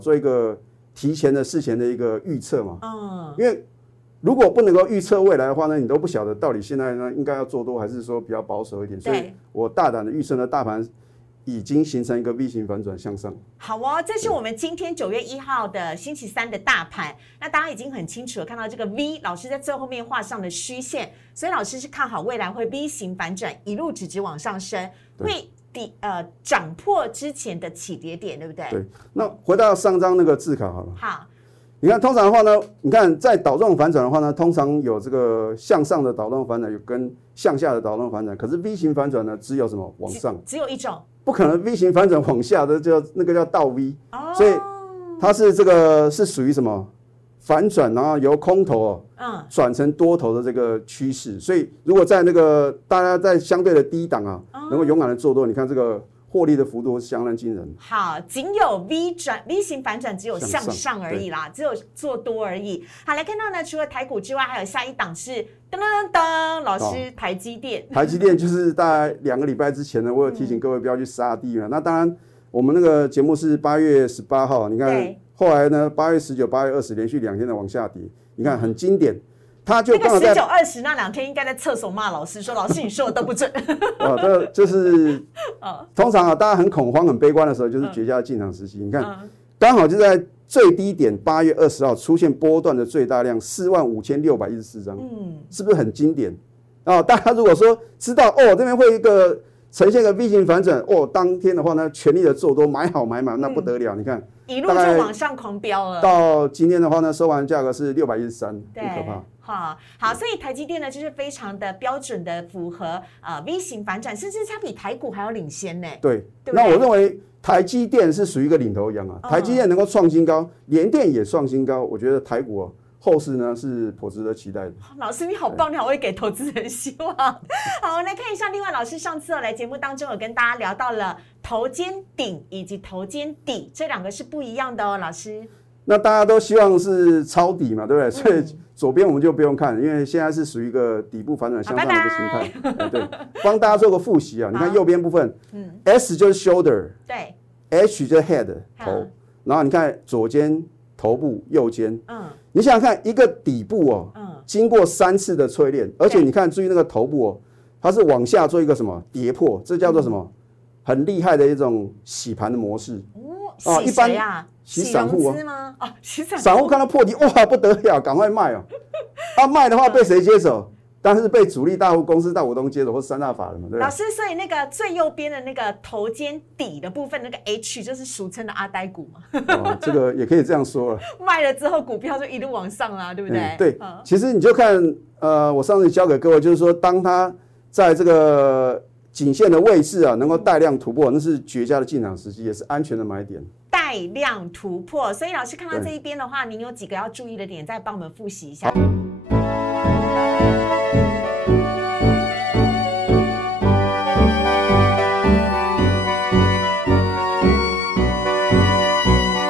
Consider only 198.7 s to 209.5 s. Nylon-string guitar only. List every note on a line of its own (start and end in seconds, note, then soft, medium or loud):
198.75 198.84 B2 medium
198.75 198.84 F#3 medium
198.75 198.85 B3 medium
198.75 198.85 D4 medium
198.75 198.85 F#4 medium
199.30 199.39 E3 medium
199.30 199.39 A3 medium
199.30 199.39 C#4 medium
199.30 199.39 E4 medium
199.84 199.94 E3 medium
199.84 199.94 A3 medium
199.84 199.94 C#4 medium
199.84 199.94 E4 medium
200.39 200.48 E3 medium
200.39 200.48 A3 medium
200.39 200.49 C#4 medium
200.39 200.49 E4 medium
200.93 201.02 E3 medium
200.93 201.02 A3 medium
200.93 201.03 C#4 medium
200.93 201.03 E4 medium
201.46 201.56 E3 medium
201.46 201.56 A3 medium
201.46 201.56 D4 medium
201.46 201.56 F#4 medium
202.00 202.10 E3 medium
202.00 202.10 A3 medium
202.00 202.10 D4 medium
202.00 202.10 F#4 medium
202.54 202.63 E3 medium
202.54 202.63 A3 medium
202.54 202.64 D4 medium
202.54 202.64 F#4 medium
203.08 203.17 E3 medium
203.08 203.17 A3 medium
203.08 203.18 D4 medium
203.08 203.18 F#4 medium
203.61 203.71 B2 medium
203.61 203.71 D3 medium
203.61 203.71 G3 medium
203.61 203.71 B3 medium
203.61 203.71 G4 medium
204.15 204.25 B2 medium
204.15 204.25 D3 medium
204.15 204.25 G3 medium
204.15 204.25 B3 medium
204.15 204.25 G4 medium
204.69 204.78 B2 medium
204.69 204.79 D3 medium
204.69 204.79 G3 medium
204.69 204.79 B3 medium
204.69 204.79 G4 medium
205.24 205.33 B2 medium
205.24 205.33 D3 medium
205.24 205.33 G3 medium
205.24 205.33 B3 medium
205.24 205.33 G4 medium
205.77 205.87 B2 medium
205.77 205.87 F#3 medium
205.77 205.87 B3 medium
205.77 205.87 D4 medium
205.77 205.87 F#4 medium
206.32 206.41 B2 medium
206.32 206.41 F#3 medium
206.32 206.41 B3 medium
206.32 206.41 D4 medium
206.32 206.41 F#4 medium
206.86 206.96 C#3 medium
206.86 206.96 F#3 medium
206.86 206.96 A#3 medium
206.86 206.96 C#4 medium
206.86 206.96 F#4 medium
207.41 207.50 C#3 medium
207.41 207.51 F#3 medium
207.41 207.51 A#3 medium
207.41 207.51 C#4 medium
207.41 207.51 F#4 medium
207.96 208.05 B2 medium
207.96 208.05 F#3 medium
207.96 208.05 B3 medium
207.96 208.06 D4 medium
207.96 208.06 F#4 medium
208.50 208.60 B2 medium
208.50 208.60 F#3 medium
208.50 208.60 B3 medium
208.50 208.60 D4 medium
208.50 208.60 F#4 medium
209.05 209.14 B2 medium
209.05 209.14 F#3 medium
209.05 209.15 B3 medium
209.05 209.15 D4 medium
209.05 209.15 F#4 medium